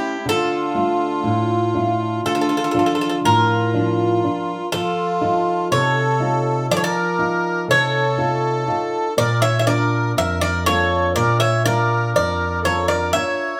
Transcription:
0.00 0.16 A3 soft
0.00 0.16 C#4 soft
0.00 0.16 E4 soft
0.00 0.25 E4 medium
0.00 0.26 G4 medium
0.26 1.22 D3 medium
0.26 2.21 F4 medium
0.26 2.25 A4 medium
0.74 1.54 A3 soft
0.74 1.55 D4 soft
0.74 1.55 F4 medium
1.24 2.21 A2 medium
1.74 2.54 A3 medium
1.74 2.54 D4 soft
1.74 2.54 F4 soft
2.24 3.20 D3 medium
2.24 3.20 F4 medium
2.24 2.32 A4 medium
2.35 2.40 A4 medium
2.41 2.47 A4 medium
2.49 2.55 A4 medium
2.57 2.63 A4 medium
2.64 2.70 A4 medium
2.71 3.53 F3 medium
2.71 3.53 D4 soft
2.71 3.54 F4 medium
2.71 2.77 A4 medium
2.79 2.85 A4 soft
2.86 2.92 A4 medium
2.95 3.00 A4 medium
3.01 3.07 A4 medium
3.09 3.15 A4 soft
3.24 4.20 A2 medium
3.24 4.69 F4 medium
3.24 4.69 A#4 medium
3.74 4.52 F3 soft
3.74 4.23 D4 soft
3.74 4.23 F4 medium
4.24 4.63 D4 soft
4.24 4.63 F4 medium
4.72 5.69 F3 medium
4.72 5.68 F4 medium
4.72 5.71 A4 medium
5.21 6.00 D#4 medium
5.21 6.00 F4 soft
5.21 6.01 A4 medium
5.71 6.67 C3 medium
5.71 6.67 A4 medium
5.71 6.71 C#5 medium
6.20 6.99 D#4 medium
6.20 6.99 F4 soft
6.71 7.66 F3 medium
6.71 6.76 A4 medium
6.71 6.76 D5 medium
6.77 6.84 A4 medium
6.77 6.83 C#5 medium
6.84 7.65 A#4 medium
6.84 7.65 D5 medium
7.19 7.98 D#4 medium
7.19 7.99 F4 soft
7.68 8.64 C3 medium
7.68 9.13 A4 medium
7.68 9.14 C#5 medium
8.17 8.67 D#4 soft
8.17 8.66 F4 soft
8.17 8.67 A4 medium
8.68 9.07 D#4 soft
8.68 9.07 F4 soft
8.68 9.08 A4 medium
9.17 10.13 A#2 medium
9.17 9.40 A#4 medium
9.17 9.41 D5 loud
9.42 9.58 C#5 medium
9.42 9.58 E5 loud
9.59 9.66 C#5 medium
9.59 9.67 E5 medium
9.66 10.46 D4 soft
9.66 10.46 F4 soft
9.66 10.12 A#4 medium
9.66 10.46 A#4 medium
9.66 10.18 D5 medium
10.16 11.13 F2 medium
10.16 10.39 A#4 medium
10.16 10.41 E5 medium
10.40 10.64 A#4 medium
10.40 10.66 D5 loud
10.65 11.46 A#3 medium
10.65 11.45 D4 soft
10.65 11.46 F4 soft
10.65 11.11 A4 medium
10.65 11.15 C#5 loud
11.14 12.12 A#2 medium
11.14 11.38 A#4 medium
11.14 11.38 D5 medium
11.40 11.63 C#5 medium
11.40 11.63 E5 loud
11.64 12.44 D4 soft
11.64 12.45 F4 soft
11.64 12.10 A#4 medium
11.64 12.45 A#4 medium
11.64 12.15 D5 loud
12.13 13.11 F2 medium
12.13 12.60 A#4 medium
12.13 12.61 D5 medium
12.62 13.13 D4 medium
12.62 13.14 F4 soft
12.62 12.86 A4 medium
12.62 13.14 A#4 medium
12.62 12.88 C#5 medium
12.87 13.11 A#4 medium
12.87 13.11 D5 medium
13.13 13.54 D4 soft
13.13 13.54 F4 soft
13.13 13.54 A#4 medium
13.13 13.59 C#5 medium
13.13 13.59 E5 loud

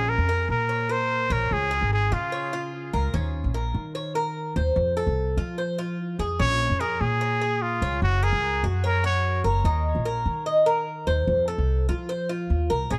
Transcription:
0.00 0.17 A#1 medium
0.00 0.28 C#4 medium
0.00 0.11 G#4 loud
0.09 0.49 A#4 loud
0.18 0.47 F2 medium
0.29 0.68 A#4 medium
0.49 1.26 A#2 medium
0.49 0.93 A#4 medium
0.69 0.89 C#5 medium
0.89 1.29 A#4 medium
0.89 1.34 C5 loud
1.30 1.50 A#1 medium
1.30 1.54 A#4 medium
1.30 1.70 C#5 medium
1.51 1.80 C#2 medium
1.51 1.92 G#4 loud
1.71 2.11 G#4 medium
1.81 2.10 G#1 medium
1.93 2.15 G#4 medium
2.12 2.89 C#3 medium
2.12 2.32 F4 medium
2.12 2.74 F4 medium
2.32 2.52 C#5 medium
2.53 2.92 F4 medium
2.93 3.13 C#2 medium
2.93 3.13 A#4 medium
3.14 3.43 D#2 medium
3.14 3.53 C#4 medium
3.44 3.73 A#1 medium
3.54 3.94 A#4 medium
3.74 4.52 D#3 medium
3.95 4.15 C#5 medium
4.15 4.55 A#4 medium
4.56 4.75 D#2 medium
4.56 4.96 C5 medium
4.76 5.05 F2 medium
4.97 5.36 A4 medium
5.07 5.36 C2 medium
5.37 6.15 F3 medium
5.37 5.57 F4 medium
5.58 5.78 C5 medium
5.78 6.18 F4 medium
6.19 6.38 F2 medium
6.19 6.39 G#4 medium
6.40 6.69 A#1 loud
6.40 6.79 C#4 medium
6.40 6.82 C#5 loud
6.70 6.99 F2 medium
6.80 7.20 G#4 medium
6.80 7.02 A#4 loud
7.01 7.78 A#2 medium
7.01 7.64 G#4 medium
7.21 7.41 C#5 medium
7.41 7.81 G#4 medium
7.62 8.02 F4 medium
7.82 8.01 C#2 medium
7.82 8.21 C#5 medium
8.02 8.31 F#1 medium
8.02 8.25 F#4 loud
8.23 8.64 G#4 loud
8.23 8.62 A#4 medium
8.32 8.62 C#2 medium
8.63 9.41 F#2 medium
8.63 8.83 F#4 medium
8.84 9.03 A#4 medium
8.84 9.03 C#5 medium
9.04 9.43 F#4 medium
9.04 9.43 C#5 medium
9.44 9.64 F#1 medium
9.44 9.64 A#4 medium
9.64 9.94 D#2 medium
9.64 10.04 D#4 medium
9.95 10.24 A#1 medium
10.05 10.45 A#4 medium
10.26 11.03 D#3 medium
10.46 10.66 D#5 medium
10.66 11.06 A#4 medium
11.07 11.27 D#2 medium
11.07 11.47 C5 medium
11.27 11.57 F2 loud
11.48 11.87 A4 medium
11.58 11.87 C2 medium
11.89 12.47 F3 medium
11.89 12.08 F4 medium
12.09 12.29 C5 medium
12.29 12.69 F4 medium
12.50 12.68 D#2 medium
12.70 12.89 C2 medium
12.70 12.90 A#4 medium
12.91 12.99 A#1 medium
12.91 12.99 C#4 medium
12.91 12.99 G#4 medium

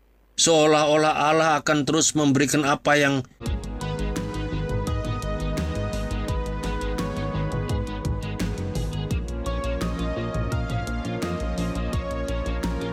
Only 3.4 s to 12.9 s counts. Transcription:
3.46 3.59 G#1 loud
3.46 9.07 D#3 medium
3.46 3.51 G#3 medium
3.46 9.07 G#3 medium
3.46 9.07 B3 medium
3.46 kick loud
3.46 closed hi-hat loud
3.63 3.76 G#1 medium
3.63 closed hi-hat soft
3.81 3.94 G#1 medium
3.81 3.90 B3 loud
3.81 3.95 B4 medium
3.81 3.95 B5 medium
3.81 closed hi-hat medium
3.99 4.12 G#1 medium
3.99 4.08 G#3 medium
3.99 closed hi-hat soft
4.16 4.30 G#1 loud
4.16 4.89 B4 loud
4.16 4.89 B5 medium
4.16 snare loud
4.16 closed hi-hat loud
4.34 4.47 G#1 medium
4.34 4.40 D#4 medium
4.34 closed hi-hat soft
4.52 4.65 G#1 loud
4.52 4.57 G#3 medium
4.69 4.82 G#1 medium
4.69 closed hi-hat soft
4.69 mid tom medium
4.87 5.00 G#2 loud
4.87 4.92 G#4 medium
4.87 5.57 D#5 loud
4.87 5.57 D#6 loud
4.87 kick loud
4.87 closed hi-hat medium
5.05 5.18 G#1 medium
5.05 5.14 B3 medium
5.05 closed hi-hat soft
5.05 mid tom medium
5.22 5.35 G#1 loud
5.22 closed hi-hat medium
5.40 5.53 G#1 medium
5.40 5.49 D#4 medium
5.40 closed hi-hat soft
5.58 5.71 D#2 loud
5.58 5.71 G#3 medium
5.58 6.31 D#5 loud
5.58 6.31 D#6 loud
5.58 snare loud
5.58 closed hi-hat loud
5.75 5.88 G#1 medium
5.75 closed hi-hat soft
5.93 6.06 G#1 loud
5.93 5.98 G#3 medium
5.93 open hi-hat medium
6.10 6.24 G#1 medium
6.10 6.24 G#3 medium
6.10 closed hi-hat soft
6.28 6.41 G#1 loud
6.28 6.34 G#3 medium
6.28 7.01 B4 loud
6.28 7.01 B5 medium
6.28 kick loud
6.28 closed hi-hat medium
6.46 6.59 G#1 medium
6.46 closed hi-hat soft
6.64 6.77 G#1 medium
6.64 6.73 B3 loud
6.64 snare medium
6.64 closed hi-hat medium
6.81 6.94 G#1 medium
6.81 6.90 G#3 medium
6.81 closed hi-hat soft
6.99 7.12 G#1 loud
6.99 7.35 C#5 loud
6.99 7.35 C#6 medium
6.99 snare loud
6.99 closed hi-hat medium
7.16 7.29 G#1 medium
7.16 7.22 D#4 medium
7.16 closed hi-hat soft
7.34 7.47 G#1 loud
7.34 7.40 G#3 medium
7.34 8.36 B4 medium
7.34 8.36 B5 medium
7.52 7.65 G#1 medium
7.52 closed hi-hat soft
7.52 mid tom medium
7.69 7.82 G#2 loud
7.69 7.75 G#4 medium
7.69 kick loud
7.69 closed hi-hat medium
7.87 8.00 G#1 medium
7.87 7.96 B3 medium
7.87 closed hi-hat soft
8.05 8.18 G#1 medium
8.05 kick loud
8.05 closed hi-hat medium
8.05 mid tom medium
8.22 8.35 G#1 medium
8.22 8.31 G#3 medium
8.22 closed hi-hat soft
8.40 8.53 G#1 loud
8.40 8.45 G#3 medium
8.40 snare loud
8.40 closed hi-hat medium
8.58 8.71 F#1 medium
8.58 closed hi-hat soft
8.75 8.88 G#1 loud
8.75 8.81 G#4 medium
8.75 mid tom medium
8.75 open hi-hat medium
8.93 9.06 G#1 medium
8.93 9.02 G#4 medium
8.93 closed hi-hat soft
9.10 9.24 A#1 loud
9.10 12.92 F3 medium
9.10 9.16 A#3 medium
9.10 12.92 A#3 medium
9.10 12.92 C#4 medium
9.10 kick loud
9.10 closed hi-hat medium
9.28 9.41 A#1 medium
9.28 closed hi-hat soft
9.46 9.59 A#1 loud
9.46 9.55 C#4 loud
9.46 9.82 C#5 loud
9.46 9.82 C#6 loud
9.46 closed hi-hat medium
9.63 9.77 A#1 medium
9.63 9.72 A#3 medium
9.63 closed hi-hat soft
9.81 9.94 A#1 loud
9.81 10.54 D#5 loud
9.81 10.54 D#6 loud
9.81 snare loud
9.81 closed hi-hat medium
9.99 10.12 A#1 medium
9.99 10.04 F4 medium
9.99 closed hi-hat soft
10.16 10.29 A#1 loud
10.16 10.22 A#3 medium
10.34 10.47 A#1 medium
10.34 closed hi-hat soft
10.34 mid tom medium
10.52 10.65 A#2 loud
10.52 10.57 A#4 medium
10.52 11.25 F5 loud
10.52 11.25 F6 loud
10.52 kick loud
10.52 closed hi-hat medium
10.70 10.83 A#1 medium
10.70 10.78 C#4 medium
10.70 closed hi-hat soft
10.70 mid tom loud
10.87 11.00 A#1 loud
10.87 closed hi-hat medium
11.05 11.18 A#1 medium
11.05 11.14 F4 medium
11.05 closed hi-hat soft
11.22 11.35 F2 loud
11.22 11.36 A#3 medium
11.22 11.95 D#5 loud
11.22 11.95 D#6 loud
11.22 snare loud
11.22 closed hi-hat medium
11.40 11.53 A#1 medium
11.40 closed hi-hat soft
11.58 11.71 A#1 loud
11.58 11.63 A#3 medium
11.58 open hi-hat medium
11.75 11.88 A#1 medium
11.75 11.89 A#3 medium
11.75 closed hi-hat soft
11.93 12.06 A#1 loud
11.93 11.98 A#3 medium
11.93 12.66 C#5 loud
11.93 12.66 C#6 loud
11.93 kick loud
11.93 closed hi-hat medium
12.11 12.24 A#1 medium
12.11 closed hi-hat soft
12.28 12.41 A#1 medium
12.28 12.37 C#4 loud
12.28 closed hi-hat medium
12.46 12.59 A#1 medium
12.46 12.55 A#3 medium
12.46 closed hi-hat soft
12.63 12.77 A#1 loud
12.63 12.92 A#4 medium
12.63 12.92 A#5 medium
12.63 snare loud
12.63 closed hi-hat medium
12.81 12.92 A#1 medium
12.81 12.87 F4 medium
12.81 closed hi-hat soft

